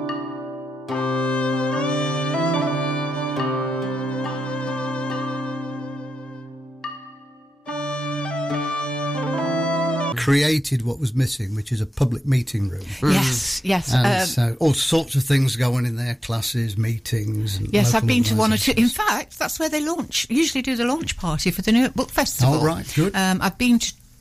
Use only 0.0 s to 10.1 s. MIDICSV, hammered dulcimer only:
0, 0, Header, 1, 2, 480
1, 0, Start_track
1, 0, Tempo, 820793
1, 50, Time_signature, 4, 2, 24, 8
1, 1970, Tempo, 863309
1, 3890, Tempo, 845070
1, 5765, End_track
2, 0, Start_track
2, 0, Title_t, "Hammered dulcimer"
2, 0, Program_c, 0, 15
2, 0, Note_on_c, 0, 60, 60
2, 0, Note_on_c, 0, 62, 43
2, 0, Note_on_c, 0, 64, 74
2, 521, Note_off_c, 0, 60, 0
2, 524, Note_on_c, 0, 60, 64
2, 888, Note_off_c, 0, 60, 0
2, 891, Note_on_c, 0, 60, 62
2, 1005, Note_off_c, 0, 62, 0
2, 1007, Note_on_c, 0, 62, 72
2, 1366, Note_off_c, 0, 64, 0
2, 1368, Note_on_c, 0, 64, 79
2, 1480, Note_off_c, 0, 62, 0
2, 1482, Note_on_c, 0, 62, 76
2, 1554, Note_off_c, 0, 62, 0
2, 1556, Note_on_c, 0, 62, 77
2, 1844, Note_off_c, 0, 62, 0
2, 1846, Note_on_c, 0, 62, 64
2, 1966, Note_off_c, 0, 60, 0
2, 1968, Note_on_c, 0, 60, 65
2, 3330, Note_off_c, 0, 64, 0
2, 3927, Note_off_c, 0, 62, 0
2, 4200, Note_off_c, 0, 60, 0
2, 4373, Note_on_c, 0, 62, 66
2, 4852, Note_off_c, 0, 62, 0
2, 4854, Note_on_c, 0, 62, 67
2, 5208, Note_on_c, 0, 60, 66
2, 5272, Note_off_c, 0, 60, 0
2, 5274, Note_on_c, 0, 60, 63
2, 5315, Note_on_c, 0, 64, 83
2, 5357, Note_off_c, 0, 64, 0
2, 5360, Note_on_c, 0, 64, 57
2, 5396, Note_off_c, 0, 64, 0
2, 5398, Note_on_c, 0, 64, 61
2, 5438, Note_off_c, 0, 64, 0
2, 5440, Note_on_c, 0, 64, 51
2, 5480, Note_off_c, 0, 64, 0
2, 5482, Note_on_c, 0, 64, 64
2, 5531, Note_off_c, 0, 64, 0
2, 5534, Note_on_c, 0, 64, 54
2, 5555, Note_off_c, 0, 64, 0
2, 5557, Note_on_c, 0, 64, 65
2, 5617, Note_off_c, 0, 64, 0
2, 5620, Note_on_c, 0, 64, 59
2, 5666, Note_off_c, 0, 62, 0
2, 5669, Note_on_c, 0, 62, 63
2, 5765, Note_off_c, 0, 60, 0
2, 5765, Note_off_c, 0, 62, 0
2, 5765, Note_off_c, 0, 64, 0
2, 5765, End_track
0, 0, End_of_file